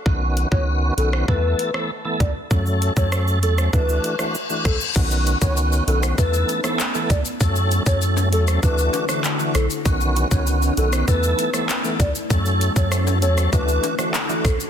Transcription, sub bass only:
X:1
M:4/4
L:1/16
Q:1/4=98
K:Bdor
V:1 name="Sub bass" clef=bass
B,,,3 C,,3 B,,,2 E,,2 z4 C,, z | F,,3 F,,3 E,,2 D,,2 z4 B,,, z | B,,,3 C,,3 B,,,2 E,,2 z4 C,, z | F,,3 F,,3 E,,2 D,,2 z4 B,,, z |
B,,,3 C,,3 B,,,2 E,,2 z4 C,, z | F,,3 F,,3 E,,2 D,,2 z4 B,,, z |]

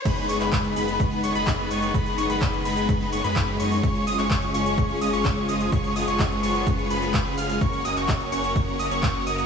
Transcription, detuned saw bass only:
X:1
M:4/4
L:1/16
Q:1/4=127
K:G#dor
V:1 name="Detuned saw bass" clef=bass
F,,,2 F,,, F,,,3 F,,,4 F,,, F,,,3 F,,,2 | F,,,2 F,,, F,,,3 F,,,4 F,,, F,,3 F,,2 | F,,,2 F,,, F,,,3 F,,,4 F,,, F,,,3 F,,,2 | F,,,2 F,,, F,,,3 F,,,4 F,,,4 F,,,2 |
F,,,2 F,,, F,,,3 F,,,4 F,,, F,,,3 F,,,2 |]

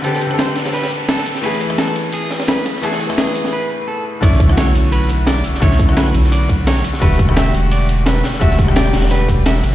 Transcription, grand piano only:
X:1
M:4/4
L:1/16
Q:1/4=172
K:Bm
V:1 name="Grand piano"
[D,B,=CG]3 [D,CA]12- [D,CA] | [E,A,B,^G]3 [E,A,B,]12- [E,A,B,] | [E,A,B,^G]3 [E,A,B,]4- [E,A,B,] z8 | [D,A,CE]3 [D,A,F]12- [D,A,F] |
[D,A,CE]3 [D,A,F]12- [D,A,F] | [D,G,A,F]3 [D,G,A,G]12- [D,G,A,G] | [D,G,A,F]3 [D,G,A,G]12- [D,G,A,G] |]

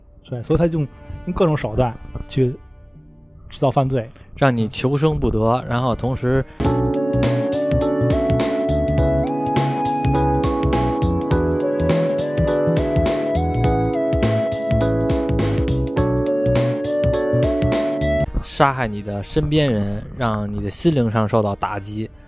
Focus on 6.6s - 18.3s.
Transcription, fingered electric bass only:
X:1
M:4/4
L:1/16
Q:"Swing 16ths" 1/4=103
K:Bdor
V:1 name="Fingered electric bass" clef=bass
B,,,2 z B,,, B,, z2 B,, z B,, z B,,, z2 D,, D,, | C,,2 z2 C, z2 C, C,,2 z C,, B,,, z ^E,, z | E,,2 z E,, E, z2 E, z E, z E,, z2 E,, ^A,,, | A,,,2 z2 A,, z2 A,, A,,,2 z A,,, G,,, z =C,, z |
B,,,2 z B,,, B,, z2 B,, z B,, z B,,, z2 D,, D,, |]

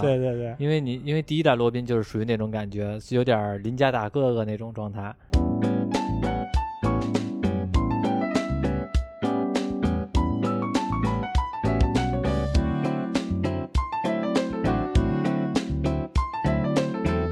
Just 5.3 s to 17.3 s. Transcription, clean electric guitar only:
X:1
M:4/4
L:1/8
Q:1/4=100
K:Amix
V:1 name="Clean electric guitar"
z [A,,G,B,C] z [A,,G,B,C] z [A,,G,B,C] z [A,,G,B,C] | z [A,,G,B,C] z [A,,G,B,C] z [A,,G,B,C] z [A,,G,B,C] | z [A,,G,B,C] z [A,,G,B,C] z [A,,G,B,C] z [A,,G,B,C] | z [D,F,=CE] z [D,F,CE] z [D,F,CE] z [D,F,CE] |
z [D,F,=CE] z [D,F,CE] z [D,F,CE] z [D,F,CE] |]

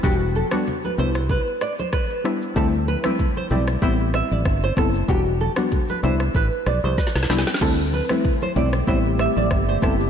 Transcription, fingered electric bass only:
X:1
M:4/4
L:1/16
Q:"Swing 16ths" 1/4=95
K:Dmix
V:1 name="Fingered electric bass" clef=bass
E,,,3 z3 C,,3 z6 z | D,,3 z3 B,,,2 A,,,3 A,,, G,,,2 F,,,2 | E,,,3 z3 C,,2 A,,, z B,,, C,, z C,, C,, z | D,,3 z3 B,,,2 A,,,3 A,,, G,,,2 F,,,2 |]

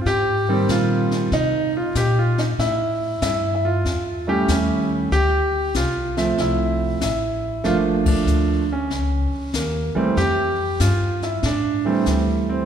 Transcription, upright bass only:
X:1
M:4/4
L:1/8
Q:"Swing" 1/4=95
K:F
V:1 name="Upright bass" clef=bass
_A,,2 B,,2 C,2 B,,2 | A,,2 G,,2 E,,2 _E,,2 | D,,2 C,,2 C,,2 A,,,2 | G,,,2 D,,2 _D,, z _E,, z |
F,,2 G,,2 A,,2 D,,2 |]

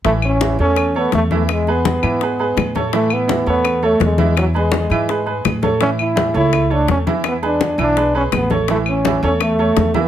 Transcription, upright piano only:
X:1
M:4/4
L:1/8
Q:1/4=167
K:A
V:1 name="Upright piano"
[E,Ee]2 [E,Ee] [A,Ac]2 [A,Ac]2 [E,Ee]- | [E,Ee] [G,GB]2 [E,Ee] [G,GB] [G,GB]2 [A,Ac] | [E,Ee]2 [E,Ee] [A,Ac]2 [A,Ac]2 [E,Ee]- | [E,Ee] [G,GB]2 [E,Ee] [G,GB] [G,GB]2 [A,Ac] |
[E,Ee]2 [E,Ee] [A,Ac]2 [A,Ac]2 [E,Ee]- | [E,Ee] [G,GB]2 [E,Ee] [G,GB] [G,GB]2 [A,Ac] | [E,Ee]2 [E,Ee] [A,Ac]2 [A,Ac]2 [E,Ee] |]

